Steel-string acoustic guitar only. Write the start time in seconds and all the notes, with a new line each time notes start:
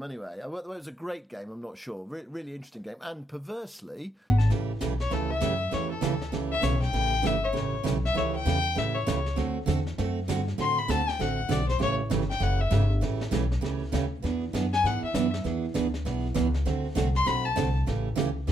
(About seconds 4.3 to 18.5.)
4.50 C#3 E3 A3 C#4 G4
4.81 C#3 E3 A3 C#4 G4
5.10 C#3 E3 A3 C#4 G4
5.41 C#3 E3 A3 C#4 G4
5.71 C#3 E3 A3 C#4 G4
6.01 C#3 E3 A3 C#4 G4
6.32 C#3 E3 A3 C#4 G4
6.61 C#3 E3 A3 C#4 G4
6.93 C#3 E3 A3 C#4 G4
7.22 C#3 E3 A3 C#4 G4
7.53 C#3 E3 A3 C#4 G4
7.83 C#3 E3 A3 C#4 G4
8.14 C#3 E3 A3 C#4 G4
8.46 C#3 E3 A3 C#4 G4
8.75 C#3 E3 A3 C#4 G4
9.06 C#3 E3 A3 C#4 G4
9.36 D3 A3 C4 F#4 A4
9.66 D3 A3 C4 F#4 A4
9.98 D3 A3 C4 F#4 A4
10.28 D3 A3 C4 F#4 A4
10.58 D3 A3 C4 F#4 A4
10.88 D3 A3 C4 F#4 A4
11.19 D3 A3 C4 F#4 A4
11.49 D3 A3 C4 F#4 A4
11.78 C#3 E3 A3 C#4 G4
12.10 C#3 E3 A3 C#4 G4
12.40 C#3 E3 A3 C#4 G4
12.70 C#3 E3 A3 C#4 G4
13.01 C#3 E3 A3 C#4 G4
13.31 C#3 E3 A3 C#4 G4
13.61 C#3 E3 A3 C#4 G4
13.92 C#3 E3 A3 C#4 G4
14.22 E3 B3 D4 G#4
14.53 E3 B3 D4 G#4
14.83 E3 B3 D4 G#4
15.15 E3 B3 D4 G#4
15.44 E3 B3 D4 G#4
15.74 E3 B3 D4 G#4
16.05 E3 B3 D4 G#4
16.34 E3 B3 D4 G#4
16.65 D3 A3 C4 F#4 A4
16.95 D3 A3 C4 F#4 A4
17.25 D3 A3 C4 F#4 A4
17.56 D3 A3 C4 F#4 A4
17.86 C#3 E3 A3 C#4 G4
18.15 C#3 E3 A3 C#4 G4
18.47 E3 B3 D4 G#4